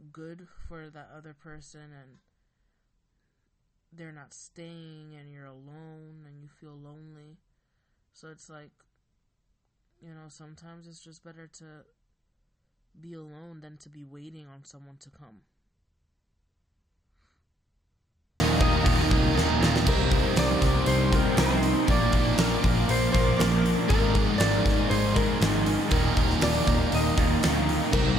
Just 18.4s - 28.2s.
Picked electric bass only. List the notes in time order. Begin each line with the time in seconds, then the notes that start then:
Already playing: D#1
18.61 D#1
18.86 D#1
19.12 C2
19.36 D#1
19.61 D#1
19.88 C2
20.36 C2
20.62 C2
20.86 C2
21.37 C2
21.89 A#1
22.14 A#1
22.38 A#1
22.65 A#1
22.89 A#1
23.15 A#1
23.39 A#1
23.90 G#1
24.40 G#1
24.66 G#1
24.91 G#1
25.41 G#1
25.92 D#1
26.17 D#1
26.43 D#1
26.68 D#1
26.93 D#1
27.18 D#1
27.44 D2
27.93 C2